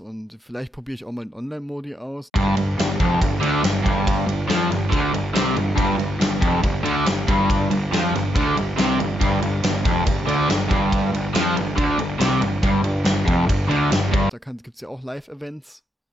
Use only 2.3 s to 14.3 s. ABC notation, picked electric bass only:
X:1
M:4/4
L:1/8
Q:1/4=140
K:Cdor
V:1 name="Picked electric bass" clef=bass
G,,, G,,, G,,, F,,, G,,, D,, G,,, G,,,- | G,,, G,,, F,, G,,, D,, G,,, C,, G,,, | G,,, G,,, G,,, F,,, G,,, D,, G,,, G,,,- | G,,, G,,, F,, G,,, D,, G,,, C,, G,,, |
G,,, G,,, G,,, F,,, G,,, D,, G,,, G,,,- | G,,, G,,, F,, G,,, D,, G,,, C,, G,,, | G,,, G,,, G,,, F,,, G,,, D,, G,,, G,,, |]